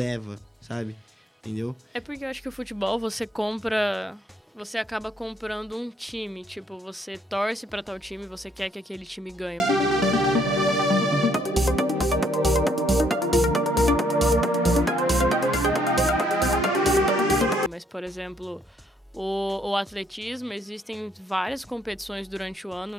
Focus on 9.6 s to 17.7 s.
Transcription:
Already playing: analog synth pad C2 D3 G3 A#3 F4
9.69 synth arpeggio sound D4, supersaw synth G4
9.80 synth arpeggio sound D4, supersaw synth G4
9.91 synth arpeggio sound G4, supersaw synth G4
10.02 synth arpeggio sound G3, supersaw synth D5
10.13 synth arpeggio sound A#3, supersaw synth G4
10.24 synth arpeggio sound G4, supersaw synth G4
10.35 synth arpeggio sound A#3, supersaw synth D5
10.46 synth arpeggio sound G3
10.57 synth arpeggio sound G4
10.68 synth arpeggio sound D4
10.79 synth arpeggio sound G4
10.90 synth arpeggio sound G3
11.01 synth arpeggio sound A#3
11.12 synth arpeggio sound D3
11.23 synth arpeggio sound A#3
11.34 analog synth pad D#3 G3 C4 G4, synth arpeggio sound C4, supersaw synth C5 D#5, synth pluck D#5, kick, closed hi-hat, riser
11.45 supersaw synth G4, synth arpeggio sound G4, synth pluck G4, closed hi-hat
11.56 analog synth bass C2, synth arpeggio sound G4, synth pluck G4, supersaw synth G4, open hi-hat
11.67 supersaw synth G4, synth pluck G4, synth arpeggio sound C5, closed hi-hat
11.78 synth arpeggio sound C4, supersaw synth A#4 D5, synth pluck D5, kick, closed hi-hat
11.89 synth arpeggio sound D#4, synth pluck G4, supersaw synth G4, closed hi-hat
12.00 analog synth bass C2, synth pluck G4, supersaw synth G4, synth arpeggio sound C5, kick, open hi-hat
12.12 synth arpeggio sound D#4, supersaw synth A#4 D5, synth pluck D5, closed hi-hat
12.23 synth arpeggio sound C4, kick, closed hi-hat
12.34 synth arpeggio sound C5, closed hi-hat
12.45 analog synth bass C2, synth arpeggio sound G4, open hi-hat
12.56 synth arpeggio sound C5, closed hi-hat
12.67 synth arpeggio sound C4, kick, closed hi-hat
12.78 synth arpeggio sound D#4, closed hi-hat
12.89 analog synth bass C2, synth arpeggio sound G3, open hi-hat
13.00 synth arpeggio sound D#4, closed hi-hat
13.11 analog synth pad D3 F3 A#3 F4, synth arpeggio sound A#3, supersaw synth D5 F5, synth pluck F5, kick, closed hi-hat
13.22 synth arpeggio sound F4, synth pluck A#4, supersaw synth A#4, closed hi-hat
13.33 analog synth bass C2, synth arpeggio sound F4, synth pluck A#4, supersaw synth A#4, open hi-hat
13.44 synth pluck A#4, synth arpeggio sound A#4, supersaw synth A#4, closed hi-hat
13.55 synth arpeggio sound A#3, supersaw synth A#4 D5, synth pluck D5, kick, closed hi-hat
13.66 synth arpeggio sound D4, synth pluck A#4, supersaw synth A#4, closed hi-hat
13.77 analog synth bass C2, synth arpeggio sound A#4, synth pluck A#4, supersaw synth A#4, open hi-hat
13.88 synth arpeggio sound D4, supersaw synth A#4 D5, synth pluck D5, closed hi-hat
13.99 synth arpeggio sound A#3, kick, closed hi-hat
14.10 synth arpeggio sound A#4, closed hi-hat
14.21 analog synth bass C2, synth arpeggio sound F4, open hi-hat
14.32 synth arpeggio sound A#4, closed hi-hat
14.43 synth arpeggio sound A#3, kick, closed hi-hat
14.54 synth arpeggio sound D4, closed hi-hat
14.65 analog synth bass C2, synth arpeggio sound F3, open hi-hat
14.76 synth arpeggio sound D4, closed hi-hat
14.87 analog synth pad C3 G#3, synth arpeggio sound F4, supersaw synth F5 G#5, synth pluck G#5, kick, closed hi-hat
14.98 supersaw synth C5, synth arpeggio sound C5, synth pluck C5, closed hi-hat
15.09 analog synth bass C2, synth arpeggio sound C5, synth pluck C5, supersaw synth C5, open hi-hat
15.20 supersaw synth C5, synth pluck C5, synth arpeggio sound F5, closed hi-hat
15.31 synth arpeggio sound F4, supersaw synth D#5 G5, synth pluck G5, kick, closed hi-hat
15.42 synth arpeggio sound G#4, supersaw synth C5, synth pluck C5, closed hi-hat
15.53 analog synth bass C2, synth pluck C5, supersaw synth C5, synth arpeggio sound F5, kick, open hi-hat
15.65 synth arpeggio sound G#4, supersaw synth D#5 G5, synth pluck G5, closed hi-hat
15.76 synth arpeggio sound F4, kick, closed hi-hat
15.87 synth arpeggio sound F5, closed hi-hat
15.98 analog synth bass C2, synth arpeggio sound C5, open hi-hat
16.09 synth arpeggio sound F5, closed hi-hat
16.20 synth arpeggio sound F4, kick, closed hi-hat
16.31 synth arpeggio sound G#4, closed hi-hat
16.42 analog synth bass C2, synth arpeggio sound C4, open hi-hat
16.53 synth arpeggio sound G#4, closed hi-hat
16.64 analog synth pad D3 G3 A#3 F4, synth arpeggio sound G3, supersaw synth D5 F5, synth pluck F5, kick, closed hi-hat
16.75 synth arpeggio sound D4, supersaw synth G4, synth pluck G4, closed hi-hat
16.86 analog synth bass C2, synth arpeggio sound D4, synth pluck G4, supersaw synth G4, open hi-hat
16.97 synth arpeggio sound G4, synth pluck G4, supersaw synth G4, closed hi-hat
17.08 synth arpeggio sound G3, supersaw synth A#4 D5, synth pluck D5, kick, closed hi-hat
17.19 synth arpeggio sound A#3, synth pluck G4, supersaw synth G4, closed hi-hat
17.30 analog synth bass C2, synth arpeggio sound G4, synth pluck G4, supersaw synth G4, open hi-hat
17.41 synth arpeggio sound A#3, supersaw synth G4 C5, synth pluck C5, closed hi-hat
17.52 synth arpeggio sound G3, kick, closed hi-hat
17.63 synth arpeggio sound G4, closed hi-hat

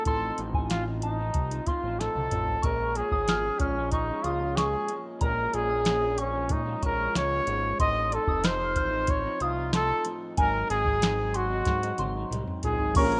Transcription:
0.05 analog synth bass A1, clean electric guitar A2 F3 C4 D#4, trumpet A4, synth bell C6, kick, closed hi-hat
0.38 analog synth bass A1, clean electric guitar A2 F3 C4 D#4, closed hi-hat
0.54 clean electric guitar F3 C4 D#4, synth bell G#5, kick
0.70 clean electric guitar A2 F3 C4 D#4, trumpet F4, snare, closed hi-hat
0.87 clean electric guitar F3 C4 D#4
1.02 trumpet D#4, synth bell A5, closed hi-hat
1.18 clean electric guitar F3 C4 D#4
1.34 analog synth bass C2, kick, closed hi-hat
1.51 clean electric guitar F3 C4 D#4, closed hi-hat
1.67 analog synth bass A1, clean electric guitar A2 F3 C4 D#4, trumpet F4, synth bell C6, kick, closed hi-hat
1.83 analog synth bass A1, clean electric guitar F3 C4 D#4
1.99 clean electric guitar A2 F3 C4 D#4, trumpet A4, snare, closed hi-hat
2.14 analog synth bass C2, clean electric guitar F3 C4 D#4, high tom
2.31 analog synth bass A1, clean electric guitar A2 F3 C4 D#4, closed hi-hat, mid tom
2.48 floor tom
2.62 analog synth bass A#1, clean electric guitar A#2 F3 G#3 C#4, trumpet A#4, synth bell C#6, kick, closed hi-hat
2.95 clean electric guitar A#2 F3 G#3 C#4, trumpet G#4, closed hi-hat
3.12 analog synth bass G#1, clean electric guitar F3 G#3 C#4, synth bell D#6, kick
3.28 clean electric guitar A#2 F3 G#3 C#4, synth bell F6, snare, closed hi-hat
3.44 clean electric guitar F3 G#3 C#4
3.60 analog synth bass A#1, trumpet C#4, synth bell F6, kick, closed hi-hat
3.77 clean electric guitar F3 G#3 C#4
3.91 trumpet D#4, synth bell C#6, kick, closed hi-hat
4.10 clean electric guitar F3 G#3 C#4
4.23 analog synth bass C#2, clean electric guitar A#2 F3 G#3 C#4, trumpet F4, synth bell D#6, closed hi-hat
4.41 clean electric guitar F3 G#3 C#4
4.57 clean electric guitar A#2 F3 G#3 C#4, trumpet G#4, synth bell C#6, snare, closed hi-hat
4.88 clean electric guitar A#2 F3 G#3 C#4, closed hi-hat
5.21 analog synth bass A#1, clean electric guitar A#2 F3 G#3 C#4, trumpet A#4, synth bell A#5, kick, closed hi-hat
5.53 analog synth bass A#1, clean electric guitar A#2 F3 G#3 C#4, trumpet G#4, closed hi-hat
5.69 clean electric guitar F3 G#3 C#4, synth bell D#6
5.85 clean electric guitar A#2 F3 G#3 C#4, snare, closed hi-hat
6.01 clean electric guitar F3 G#3 C#4
6.18 trumpet C#4, synth bell C#6, closed hi-hat
6.34 clean electric guitar F3 G#3 C#4
6.49 analog synth bass A#2, trumpet D#4, kick, closed hi-hat
6.66 clean electric guitar F3 G#3 C#4
6.82 analog synth bass A#1, clean electric guitar A#2 F3 G#3 C#4, trumpet A#4, synth bell C#6, kick, closed hi-hat
6.98 clean electric guitar F3 G#3 C#4
7.15 analog synth bass C#2, clean electric guitar A#2 F3 G#3 C#4, trumpet C#5, snare, closed hi-hat
7.46 analog synth bass G#1, clean electric guitar A#2 F3 G#3 C#4, closed hi-hat
7.79 analog synth bass A1, clean electric guitar A2 F3 C4 D#4, trumpet D#5, synth bell C6, kick, closed hi-hat
8.11 clean electric guitar A2 F3 C4 D#4, trumpet A4, closed hi-hat
8.27 analog synth bass F1, clean electric guitar F3 C4 D#4, synth bell D#6, kick
8.43 clean electric guitar A2 F3 C4 D#4, trumpet C5, synth bell F6, snare, closed hi-hat
8.58 clean electric guitar F3 C4 D#4
8.76 analog synth bass A1, synth bell F6, kick, closed hi-hat
8.91 clean electric guitar F3 C4 D#4
9.07 trumpet C#5, synth bell C6, kick, closed hi-hat
9.24 clean electric guitar F3 C4 D#4
9.40 analog synth bass C2, clean electric guitar A2 F3 C4 D#4, trumpet F4, synth bell D#6, closed hi-hat
9.56 clean electric guitar F3 C4 D#4
9.72 clean electric guitar A2 F3 C4 D#4, trumpet A4, synth bell C6, snare, closed hi-hat
9.88 clean electric guitar F3 C4 D#4
10.04 clean electric guitar A2 F3 C4 D#4, closed hi-hat
10.37 analog synth bass G#1, clean electric guitar G#2 F#3 C4 D#4, trumpet A#4, synth bell G#5, kick, closed hi-hat
10.69 analog synth bass G#1, clean electric guitar G#2 F#3 C4 D#4, trumpet G#4, closed hi-hat
10.85 clean electric guitar F#3 C4 D#4, synth bell D#6, kick
11.01 clean electric guitar G#2 F#3 C4 D#4, snare, closed hi-hat
11.18 clean electric guitar F#3 C4 D#4
11.34 trumpet F#4, synth bell C6, closed hi-hat
11.50 clean electric guitar F#3 C4 D#4
11.65 analog synth bass G#2, kick, snare, closed hi-hat
11.81 clean electric guitar F#3 C4 D#4, closed hi-hat
11.98 analog synth bass G#1, clean electric guitar G#2 F#3 C4 D#4, synth bell C6, closed hi-hat, high tom
12.15 clean electric guitar F#3 C4 D#4
12.31 analog synth bass C2, clean electric guitar G#2 F#3 C4 D#4, closed hi-hat, mid tom
12.48 mid tom
12.63 analog synth bass A#1, clean electric guitar G#2 F#3 C4 D#4, trumpet G#4, closed hi-hat, floor tom
12.79 analog synth bass G#1, floor tom
12.94 analog synth bass A#1, clean electric guitar A#2 G#3 C#4 F4, synth keys F3 A#3 C#4, trumpet A#4, synth bell C#6, kick, closed hi-hat, crash
12.99 synth keys G4
13.06 synth keys G#4
13.12 closed hi-hat

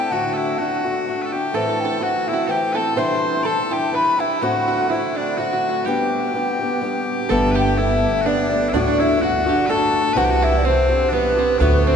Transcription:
Already playing: steel-string acoustic guitar C4 E4 A4, bagpipes G4, flute G5
0.10 steel-string acoustic guitar D2 A2 D3 A3 D4 F#4, bagpipes F#4, flute F#5
0.33 bagpipes A4, flute E5
0.37 bagpipes E4
0.58 steel-string acoustic guitar D3 A3 D4 F#4, bagpipes F#4, flute F#5
0.84 steel-string acoustic guitar D3 A3 D4 F#4
1.06 steel-string acoustic guitar D3 A3 D4 F#4
1.22 bagpipes A4 B4
1.32 steel-string acoustic guitar D3 A3 D4 F#4, bagpipes G4, flute G5
1.53 steel-string acoustic guitar A2 E3 A3 C4 E4, five-string banjo A4, bagpipes A4, flute A5
1.69 five-string banjo A4
1.80 flute G5
1.85 five-string banjo A4
2.01 steel-string acoustic guitar E3 A3 C4 E4, five-string banjo F#4, bagpipes F#4, flute F#5
2.17 five-string banjo F#4
2.27 steel-string acoustic guitar A3 C4 E4, bagpipes E4, flute E5
2.33 five-string banjo F#4
2.47 steel-string acoustic guitar E3 A3 C4, five-string banjo G4, bagpipes G4 A4, flute G5
2.52 steel-string acoustic guitar E4
2.73 steel-string acoustic guitar A3 E4, five-string banjo A4, bagpipes B4, flute A5
2.77 steel-string acoustic guitar C4, bagpipes A4
2.96 steel-string acoustic guitar C3 E3 G3 D4 E4, five-string banjo C5, bagpipes C5, flute C6
3.43 steel-string acoustic guitar E3 G3 D4, five-string banjo A4, bagpipes A4 D5, flute A5
3.65 flute A5
3.71 steel-string acoustic guitar G3 D4 E4, five-string banjo G4, bagpipes G4, flute G5
3.92 steel-string acoustic guitar E3 G3 D4 E4, five-string banjo B4, bagpipes B4, flute B5
4.18 steel-string acoustic guitar G3 D4 E4, bagpipes E4, five-string banjo E4, flute E5
4.41 steel-string acoustic guitar D2 A2 D3 A3 C4 F#4, bagpipes F#4, five-string banjo F#4, flute F#5
4.68 five-string banjo F#4
4.89 steel-string acoustic guitar D3 A3 C4 F#4, five-string banjo E4, bagpipes E4, flute E5
5.15 five-string banjo D4, bagpipes D4, flute D5
5.37 steel-string acoustic guitar D3 A3 C4 F#4, bagpipes F#4, five-string banjo F#4, flute F#5
5.53 five-string banjo F#4
5.69 five-string banjo F#4
5.85 steel-string acoustic guitar G3 B3 D4 G4, five-string banjo G4, bagpipes G4, flute G5
6.34 steel-string acoustic guitar G3 B3 D4 G4
6.59 steel-string acoustic guitar B3 D4 G4
6.81 steel-string acoustic guitar G3 B3 D4 G4
7.29 upright bass G1, steel-string acoustic guitar G2 D3 G3 A3 B3 D4, five-string banjo A4, bagpipes A4, flute A5
7.51 five-string banjo G4, bagpipes B4
7.56 bagpipes G4, flute G5
7.77 steel-string acoustic guitar G3 A3 B3 D4, five-string banjo E4, bagpipes E4, flute E5
8.22 steel-string acoustic guitar G3, bagpipes F#4
8.26 steel-string acoustic guitar A3 B3 D4, five-string banjo D4, bagpipes D4, flute D5
8.50 steel-string acoustic guitar G3 A3 B3 D4
8.69 bagpipes E4
8.73 upright bass D2, steel-string acoustic guitar D2 A2 D3 A3 D4 F#4, bagpipes D4, five-string banjo D4, flute D5
8.80 five-string banjo D4
8.88 five-string banjo D4
8.99 bagpipes E4, five-string banjo E4, flute E5
9.20 steel-string acoustic guitar D3 A3 D4 F#4, bagpipes F#4, five-string banjo F#4, flute F#5
9.46 steel-string acoustic guitar D3 A3 D4 F#4, five-string banjo G4
9.66 steel-string acoustic guitar D3 A3 D4, bagpipes A4 B4, flute A5
9.70 steel-string acoustic guitar F#4, five-string banjo A4
10.13 upright bass C2, steel-string acoustic guitar C3 E3 G3, bagpipes B4
10.17 steel-string acoustic guitar C4 G4, bagpipes F#4, five-string banjo F#4, flute F#5
10.24 bagpipes G4
10.30 bagpipes F#4
10.42 five-string banjo E4, bagpipes E4, flute E5
10.58 flute D5
10.63 steel-string acoustic guitar E3 G3 C4 G4, five-string banjo C4, bagpipes C4, flute C5
10.89 steel-string acoustic guitar G3 C4 G4
11.09 steel-string acoustic guitar E3 G3, five-string banjo B3, bagpipes D4, flute B4
11.13 bagpipes B3, steel-string acoustic guitar C4 G4
11.37 steel-string acoustic guitar G3 C4 G4, five-string banjo C4
11.58 steel-string acoustic guitar D2 A2 D3 A3 D4 F#4, upright bass D2, five-string banjo B3, bagpipes B3 D4, flute B4
11.86 five-string banjo C4, bagpipes C4, flute C5

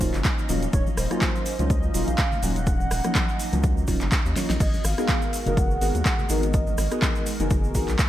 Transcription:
Already playing: analog synth pad A#3 C#4 D#4 D#5, soft synth lead C5
0.00 analog synth bass D#1, synth stab F#3 A#3 C#4 D#4 F4, kick, open hi-hat, shaker
0.14 analog synth bass F#1, clap, closed hi-hat, high conga, shaker
0.24 kick, clap, closed hi-hat, shaker
0.38 shaker
0.49 analog synth bass D#1, synth stab F#3 A#3 C#4 D#4 F4, open hi-hat, high conga, shaker
0.62 closed hi-hat, shaker
0.73 analog synth bass D#1, soft synth lead C#5, kick, closed hi-hat, shaker
0.87 high conga, shaker
0.97 analog synth bass D#1, soft synth lead C5, cross-stick, open hi-hat, shaker
1.11 synth stab F#3 A#3 C#4 D#4 F4, cross-stick, closed hi-hat, shaker
1.21 kick, clap, closed hi-hat, high conga, shaker
1.35 shaker
1.46 open hi-hat, shaker
1.59 analog synth bass C#2, synth stab F#3 A#3 C#4 D#4 F4, closed hi-hat, high conga, low conga, shaker
1.70 soft synth lead D#5, kick, closed hi-hat, shaker
1.83 shaker
1.94 analog synth bass D#1, synth stab F#3 A#3 C#4 D#4 F4, open hi-hat, shaker
2.08 analog synth bass A#1, soft synth lead F5, closed hi-hat, high conga, shaker
2.18 kick, clap, closed hi-hat, shaker
2.32 low conga, shaker
2.42 analog synth bass D#1, synth stab F#3 A#3 C#4 D#4 F4, soft synth lead F#5, open hi-hat, high conga, shaker
2.56 closed hi-hat, shaker
2.67 kick, closed hi-hat, shaker
2.80 high conga, shaker
2.91 analog synth bass D#1, cross-stick, open hi-hat, shaker
3.04 synth stab F3 F#3 A#3 C#4 D#4, cross-stick, closed hi-hat, shaker
3.15 kick, clap, closed hi-hat, high conga, shaker
3.29 shaker
3.39 open hi-hat, shaker
3.52 analog synth bass C#2, synth stab F3 F#3 A#3 C#4 D#4, closed hi-hat, high conga, low conga, shaker
3.63 kick, closed hi-hat, shaker
3.77 shaker
3.87 analog synth bass D#1, synth stab F#3 A#3 C#4 D#4 F4, kick, open hi-hat, shaker
4.00 analog synth bass F#1, clap, closed hi-hat, high conga, shaker
4.12 kick, clap, closed hi-hat, shaker
4.25 analog synth bass D#2, shaker
4.36 synth stab F#3 A#3 C#4 D#4 F4, snare, open hi-hat, high conga, shaker
4.50 analog synth bass A#1, snare, closed hi-hat, shaker
4.60 analog synth bass G#1, analog synth pad G#3 B3 F#4 A#4, soft synth lead D#5, kick, closed hi-hat, crash, shaker
4.74 high conga, shaker
4.84 analog synth bass G#1, soft synth lead F5, cross-stick, open hi-hat, shaker
4.98 synth stab B3 D#4 F#4 G#4 A#4, cross-stick, closed hi-hat, shaker
5.08 kick, clap, closed hi-hat, high conga, shaker
5.22 shaker
5.33 open hi-hat, shaker
5.46 analog synth bass F#1, synth stab B3 D#4 F#4 G#4 A#4, closed hi-hat, high conga, low conga, shaker
5.57 soft synth lead F#5, kick, closed hi-hat, shaker
5.71 shaker
5.81 analog synth bass G#1, synth stab B3 D#4 F#4 G#4 A#4, soft synth lead F#5, open hi-hat, shaker
5.95 analog synth bass D#2, closed hi-hat, high conga, shaker
6.05 kick, clap, closed hi-hat, shaker
6.19 low conga, shaker
6.29 analog synth bass G#1, synth stab B3 D#4 F#4 G#4 A#4, soft synth lead D#5, open hi-hat, high conga, shaker
6.43 closed hi-hat, shaker
6.54 kick, closed hi-hat, shaker
6.67 high conga, shaker
6.78 analog synth bass G#1, cross-stick, open hi-hat, shaker
6.91 synth stab B3 D#4 F#4 G#4 A#4, cross-stick, closed hi-hat, shaker
7.02 kick, clap, closed hi-hat, high conga, shaker
7.15 shaker
7.26 open hi-hat, shaker
7.39 analog synth bass F#1, synth stab B3 D#4 F#4 G#4 A#4, closed hi-hat, high conga, low conga, shaker
7.50 kick, closed hi-hat, shaker
7.64 shaker
7.74 analog synth bass G#1, synth stab B3 D#4 F#4 G#4 A#4, kick, open hi-hat, shaker
7.88 analog synth bass B1, clap, closed hi-hat, high conga, shaker
7.99 kick, clap, closed hi-hat, shaker

